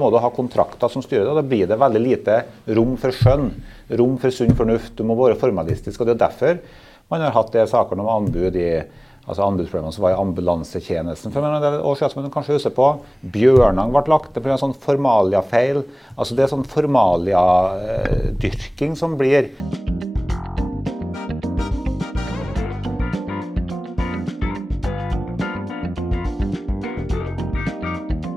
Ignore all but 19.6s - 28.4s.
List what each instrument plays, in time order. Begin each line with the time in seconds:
Already playing: tine electric piano G3 A#3 C4 D#4
19.72 muted clean electric guitar stroke, snare, closed hi-hat
19.88 fingered electric bass F2, clean electric guitar F3, kick
20.01 clean electric guitar G3, closed hi-hat
20.15 fingered electric bass E1, kick, snare
20.29 fingered electric bass F1, clean electric guitar F3, kick, closed hi-hat
20.46 muted clean electric guitar stroke
20.57 tine electric piano G3 A#3 C4 D4, clean electric guitar G3, kick, closed hi-hat
20.72 fingered electric bass G1
20.86 tine electric piano G3 A#3 C4 D#4, clean electric guitar C4, snare, closed hi-hat
21.01 fingered electric bass F2, muted clean electric guitar stroke
21.14 horn section G3 A#3 D#4 A#4, closed hi-hat
21.29 fingered electric bass D#2, clean electric guitar A#3
21.43 fingered electric bass F2, tine electric piano G3 A#3 C4 D#4, clean electric guitar A#3, closed hi-hat
21.57 fingered electric bass G2, horn section G3 A#3 D#4 A#4, muted clean electric guitar stroke, kick, snare
21.71 tine electric piano G3 A#3 C4 D4, kick, snare, open hi-hat
21.78 tine electric piano D#4
21.86 fingered electric bass G1, clean electric guitar C4, kick
21.99 horn section G3 A#3 D#4 A#4, snare, closed hi-hat
22.15 fingered electric bass A#1, horn section G3 A#3 D#4 A#4, kick
22.27 fingered electric bass A#1, clean electric guitar G3, snare, closed hi-hat
22.43 fingered electric bass F#1, snare
22.56 fingered electric bass G1, clean electric guitar G3 B3 F4 A#4, kick, closed hi-hat
22.71 muted clean electric guitar stroke, snare
22.83 clean electric guitar F3, tine electric piano F3 A#3 B3 D4, muted clean electric guitar stroke, closed hi-hat
22.99 fingered electric bass A#1, clean electric guitar B3 F4 A#4, kick
23.13 tine electric piano F3 A#3 B3 D4, clean electric guitar G3, muted clean electric guitar stroke, snare, closed hi-hat
23.27 fingered electric bass G2, clean electric guitar B3 F4 A#4, muted clean electric guitar stroke
23.42 muted clean electric guitar stroke, snare, closed hi-hat
23.56 fingered electric bass F2, clean electric guitar G3, muted clean electric guitar stroke, kick
23.69 clean electric guitar F3, tine electric piano F3 A#3 B3 F4, muted clean electric guitar stroke, closed hi-hat
23.85 muted clean electric guitar stroke, snare
23.98 fingered electric bass F2, tine electric piano F3 A#3 B3 D4, clean electric guitar B3 F4 A#4, kick, snare, open hi-hat
24.14 clean electric guitar G3, muted clean electric guitar stroke
24.27 muted clean electric guitar stroke, snare, closed hi-hat
24.42 fingered electric bass G2, clean electric guitar F3 B3 F4 A#4, kick
24.55 clean electric guitar G3, muted clean electric guitar stroke, closed hi-hat
24.70 fingered electric bass F#1, muted clean electric guitar stroke, kick, snare
24.83 fingered electric bass G1, clean electric guitar G3 B3 F4 B4, kick, closed hi-hat
24.98 muted clean electric guitar stroke, snare
25.10 tine electric piano F3 A#3 B3 D4, clean electric guitar F3, kick, closed hi-hat
25.28 fingered electric bass A#1, muted clean electric guitar stroke
25.39 tine electric piano F3 A#3 B3 D4, clean electric guitar G3 B3 F4 A#4, muted fingered electric bass stroke, snare, closed hi-hat
25.55 fingered electric bass G2, muted clean electric guitar stroke
25.67 clean electric guitar B3 F4 A#4, closed hi-hat
25.83 fingered electric bass F2, clean electric guitar G3, muted clean electric guitar stroke
25.96 fingered electric bass F2, tine electric piano F3 A#3 B3 F4, clean electric guitar F3, muted clean electric guitar stroke, closed hi-hat
26.11 clean electric guitar B3 F4 A#4, muted clean electric guitar stroke, kick, snare
26.24 tine electric piano F3 A#3 B3 D4, muted clean electric guitar stroke, kick, snare, open hi-hat
26.40 fingered electric bass G2, clean electric guitar G3, muted clean electric guitar stroke, kick
26.52 tine electric piano G4 A#4, muted clean electric guitar stroke, snare, closed hi-hat
26.68 fingered electric bass G2, muted clean electric guitar stroke, kick
26.81 clean electric guitar A#3 B3 F4 A#4, tine electric piano G4 B4, snare, closed hi-hat
26.96 fingered electric bass E1, tine electric piano G4 A#4, muted clean electric guitar stroke, snare
27.09 fingered electric bass F1, clean electric guitar F3 D#4 G4 A#4, kick, closed hi-hat
27.25 muted clean electric guitar stroke, snare
27.38 clean electric guitar F3, tine electric piano G3 A#3 C4 D#4, muted clean electric guitar stroke, closed hi-hat
27.53 fingered electric bass G1, clean electric guitar D#4 G4 A#4, kick
27.66 tine electric piano G3 A#3 C4 D#4, clean electric guitar G3, muted clean electric guitar stroke, snare, closed hi-hat
27.82 fingered electric bass F2, clean electric guitar D#4 G4 A#4, muted clean electric guitar stroke
27.95 muted clean electric guitar stroke, snare, closed hi-hat
28.10 fingered electric bass D#2, clean electric guitar G3, muted clean electric guitar stroke, kick
28.23 clean electric guitar F3, tine electric piano G3 A#3 C4 F4, muted clean electric guitar stroke, closed hi-hat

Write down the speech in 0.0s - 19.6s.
må du ha kontrakter som styrer det. og Da blir det veldig lite rom for skjønn, rom for sunn fornuft. Du må være formalistisk. og Det er derfor man har hatt det sakene om anbud i altså anbudsproblemene som var i ambulansetjenesten for en del år siden, som du kanskje husker på. Bjørnang ble lagt ned pga. sånn formaliafeil. Altså det er sånn formaliadyrking som blir